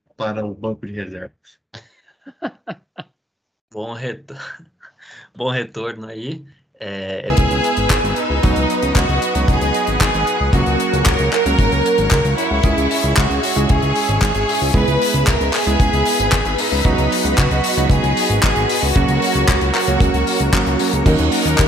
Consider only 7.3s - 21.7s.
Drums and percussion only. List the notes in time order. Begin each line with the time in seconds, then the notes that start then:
7.37 kick, closed hi-hat
7.51 closed hi-hat
7.64 closed hi-hat
7.77 closed hi-hat
7.90 kick, clap, closed hi-hat
8.05 closed hi-hat
8.16 closed hi-hat
8.43 kick, closed hi-hat
8.56 closed hi-hat
8.70 closed hi-hat
8.82 closed hi-hat
8.95 kick, clap, closed hi-hat
9.09 closed hi-hat
9.22 closed hi-hat
9.35 closed hi-hat
9.48 kick, closed hi-hat
9.61 closed hi-hat
9.74 closed hi-hat
9.87 closed hi-hat
10.01 kick, clap, closed hi-hat
10.14 closed hi-hat
10.27 closed hi-hat
10.53 kick, closed hi-hat
10.66 closed hi-hat
10.80 closed hi-hat
10.93 closed hi-hat
11.06 kick, clap, closed hi-hat
11.19 closed hi-hat
11.32 clap, closed hi-hat
11.46 closed hi-hat
11.59 kick, closed hi-hat
11.72 closed hi-hat
11.86 closed hi-hat
11.98 closed hi-hat
12.11 kick, clap, closed hi-hat
12.25 closed hi-hat
12.38 closed hi-hat
12.63 kick, closed hi-hat
12.78 closed hi-hat
12.91 open hi-hat
13.04 closed hi-hat
13.17 kick, clap, closed hi-hat
13.31 closed hi-hat
13.43 open hi-hat
13.57 closed hi-hat
13.69 kick, closed hi-hat
13.82 closed hi-hat
13.96 open hi-hat
14.09 closed hi-hat
14.22 kick, clap, closed hi-hat
14.35 closed hi-hat
14.49 open hi-hat
14.74 kick, closed hi-hat
14.88 closed hi-hat
15.02 open hi-hat
15.14 closed hi-hat
15.27 kick, clap, closed hi-hat
15.41 closed hi-hat
15.53 clap, open hi-hat
15.67 closed hi-hat
15.80 kick, closed hi-hat
15.93 closed hi-hat
16.05 open hi-hat
16.20 closed hi-hat
16.32 kick, clap, closed hi-hat
16.45 closed hi-hat
16.58 open hi-hat
16.85 kick, closed hi-hat
16.98 closed hi-hat
17.12 open hi-hat
17.25 closed hi-hat
17.38 kick, clap, closed hi-hat
17.51 closed hi-hat
17.64 open hi-hat
17.77 closed hi-hat
17.90 kick, closed hi-hat
18.04 closed hi-hat
18.17 open hi-hat
18.30 closed hi-hat
18.43 kick, clap, closed hi-hat
18.56 closed hi-hat
18.69 open hi-hat
18.96 kick, closed hi-hat
19.08 closed hi-hat
19.22 open hi-hat
19.35 closed hi-hat
19.48 kick, clap, closed hi-hat
19.61 closed hi-hat
19.74 clap, open hi-hat
19.87 closed hi-hat
20.00 kick, closed hi-hat
20.14 closed hi-hat
20.27 open hi-hat
20.40 closed hi-hat
20.53 kick, clap, closed hi-hat
20.66 closed hi-hat
20.79 open hi-hat
20.93 closed hi-hat
21.06 kick, closed hi-hat, crash
21.18 closed hi-hat
21.32 open hi-hat
21.45 closed hi-hat
21.58 kick, clap, closed hi-hat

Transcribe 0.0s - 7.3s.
para o banco de reservas. bom, retorno, bom retorno aí. É,